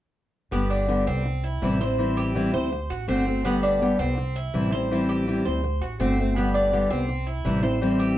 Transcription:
0.51 G1 D3 G3 B3 G4
0.70 D4
0.88 D3 G3 B3 G4
1.06 C2 G3 B3 C4 G4
1.25 muted steel-string acoustic guitar stroke
1.44 E4
1.62 A1 C3 E3 G3 C4 E4
1.80 G3 C4 E4 C5
1.98 E3 G3 C4 E4
2.17 G4
2.35 E3 G3 C4 E4
2.53 D2 G3 C4 E4 C5
2.72 muted steel-string acoustic guitar stroke
2.90 A1 F#4
3.08 G1 D3 A3 C4 F#4
3.26 A3 C4 F#4
3.44 D3 G3 B3 G4
3.63 D4
3.81 D3 G3 B3 G4
3.99 C2 G3 B3 C4 G4
4.17 muted steel-string acoustic guitar stroke
4.36 E4
4.54 A1 C3 E3 G3 C4 E4
4.72 G3 C4 E4 C5
4.91 E3 G3 C4 E4
5.09 G4
5.27 E3 G3 C4 E4
5.45 D2 G3 C4 E4 C5
5.63 muted steel-string acoustic guitar stroke
5.81 A1 F#4
6.00 G1 D3 A3 C4 F#4
6.18 A3 C4 F#4
6.36 D3 G3 B3 G4
6.54 D4
6.72 D3 G3 B3 G4
6.90 C2 G3 B3 C4 G4
7.09 muted steel-string acoustic guitar stroke
7.27 E4
7.45 A1 C3 E3 G3 C4 E4
7.63 G3 C4 E4 C5
7.81 E3 G3 C4 E4
7.99 G4

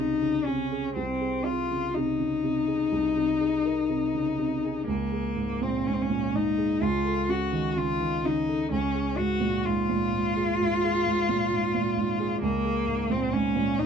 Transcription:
Already playing: C2 C3 C#3 D#4 G#4
0.22 C#3
0.45 C3 C#4
0.72 G#4
0.95 C2 C4
1.21 G#4
1.45 C3 F4
1.71 C#3
1.94 C3 D#4
2.20 C#3
2.44 C3
2.67 G#4
2.92 C2
3.17 C3
3.41 G#4
3.66 A#4
3.89 C3
4.15 C#3
4.39 C3
4.64 G#4
4.87 C#2 A#3
5.12 G#4
5.36 G#2
5.62 A#2 C4
5.86 G#2 C#4
5.94 C4
6.01 C#4
6.10 A#2
6.34 G#2 D#4
6.58 G#4
6.81 C#2 F4
7.05 A4
7.29 C#3 F#4
7.53 D#3
7.77 C#3 F4
8.01 D#3
8.25 C#3 D#4
8.48 A4
8.71 C#2 C#4
8.95 G#4
9.18 G#2 F#4
9.40 A#2
9.65 G#2 F4
9.89 A#2
10.13 G#2
10.36 G#4
10.60 G#2
10.84 G#4
11.06 G#2
11.29 A#2
11.52 G#2
11.74 A#2
11.97 G#2
12.20 G#4
12.42 C#2 A#3
12.65 G#4
12.87 G#2
13.10 A#2 C4
13.33 G#2 C#4
13.56 A#2
13.79 G#2 D#4

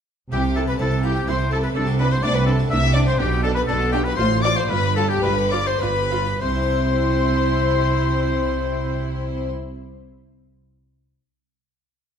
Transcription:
0.32 C2 C3 E4 G4 G5
0.44 G4
0.55 E4 A4 A5
0.68 G4 B4 B5
0.79 C2 C3 C4 E4 A4 A5
0.91 G4
1.03 E4 F4 G4 G5
1.16 G4
1.28 C2 C3 C4 E4 C5 C6
1.39 G4
1.51 E4 A4 A5
1.63 G4 B4 B5
1.75 C2 C3 D4 A4 A5
1.87 F#4
1.99 D4 B4 B5
2.11 F#4 C5 C6
2.23 C2 C3 A3 D4 D5 D6
2.35 F#4 B4 B5
2.46 D4 E4 A4 A5
2.59 F#4
2.70 C2 C3 A3 D4 E5 E6
2.83 F#4
2.94 D4 D5 D6
3.07 F#4 C5 C6
3.19 B1 B2 D4 G4 G5
3.32 G4
3.43 D4 A4 A5
3.55 G4 B4 B5
3.67 B1 B2 D4 A4 A5
3.81 G4
3.92 D4 F4 G4 G5
4.04 G4 B4 B5
4.16 A1 A2 F4 C5 C6
4.31 F4
4.42 C4 F4 D5 D6
4.56 F4 C5 C6
4.70 G1 G2 F4 B4 B5
4.83 G4
4.96 F4 A4 A5
5.09 G4 G5
5.23 G1 G2 D4 F4 B4 B5
5.38 G4
5.51 F4 D5 D6
5.67 G4 C5 C6
5.81 G1 G2 D4 F4 B4 B5
5.96 G4
6.11 F4
6.26 G4
6.42 C2 C3 E4 C5 C6
6.49 C4
6.56 E4
6.63 G4
6.70 E5

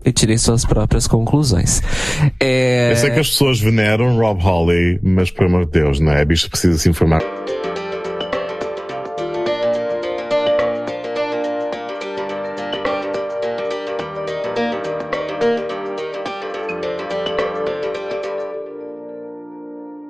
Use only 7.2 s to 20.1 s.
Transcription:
Already playing: G4
7.20 G2 F3 F4 A4 D5, kick, cabasa
7.36 cabasa
7.47 C3 A4, cabasa
7.63 F2 G2, cabasa
7.76 G3, cabasa
7.92 G2 D5, cabasa
8.04 F2 G2, cabasa
8.20 D5, kick, cabasa, claves
8.32 C3, kick, cross-stick, cabasa
8.49 G2 A4, cabasa
8.61 G2, kick, cabasa
8.77 G2, cabasa
8.89 C2 G2 F5, cabasa
9.05 kick, cabasa
9.17 D#2 G3 F4, cabasa
9.34 A2, cabasa
9.46 A#1 D4 A#4, kick, cabasa
9.61 A#2, cabasa
9.73 A#2, cabasa
9.89 F1 D5, cabasa
10.03 F3, cabasa
10.18 A#2 D5, cabasa
10.31 A#1 D4, cabasa
10.46 A#2 A#4, kick, claves
10.59 A#2, cross-stick, cabasa
10.75 cabasa
10.87 F3 D5, kick, cabasa
11.04 A#2, cabasa
11.15 D4 D5, cabasa
11.31 A#2, cabasa
11.44 A#2 A#4, cabasa
11.60 cabasa
11.72 A#2 G3 A5, kick, cabasa
11.88 G2 D5
11.95 cabasa
12.01 G3, cabasa
12.16 G1 G2 D5, cabasa
12.29 G2, cabasa
12.45 A#4, cabasa
12.57 G1 A#2, cabasa
12.72 G2, kick, cabasa, claves
12.85 G3 D5, kick, cross-stick
13.01 G2, cabasa
13.14 G2 D5, kick, cabasa
13.30 cabasa
13.42 A#2 A#4, cabasa
13.58 G2, kick
13.65 cabasa
13.70 G3, cabasa
13.86 G2 D5, cabasa
13.99 D#2 G2 D#3 D#4 G4, kick, cabasa
14.15 D5, cabasa
14.27 D#3, cabasa
14.44 A#1 G2 A#4, cabasa
14.56 A#3, cabasa
14.72 G2, cabasa
14.84 D#2 G2 D5, cabasa
15.00 kick, cabasa
15.12 D#3 D5, cross-stick, cabasa
15.28 G2
15.41 A#3 A#4, kick, cabasa
15.57 G2, cabasa
15.69 G2, cabasa
15.85 D5, cabasa
15.98 D#3, cabasa
16.13 G2 D5, cabasa
16.26 F3 G3 F4 A4, kick, cabasa
16.41 G2 A4, cabasa
16.44 cabasa
16.49 cabasa
16.54 G2, cabasa
16.59 cabasa
16.63 cabasa
16.69 F2, cabasa, claves
16.82 C3 D5
16.98 G2, cabasa
17.10 F2 G3 D5, cabasa
17.26 G2, kick, cabasa, claves
17.37 G2 A4, kick, cross-stick, cabasa
17.55 cabasa
17.66 C3, kick
17.82 G2 D5, cabasa
17.94 G3, cabasa
18.10 G2 D5, kick, cabasa
18.23 G2, cabasa
18.38 A4, cabasa
18.51 A#2 F3 D4 A#4

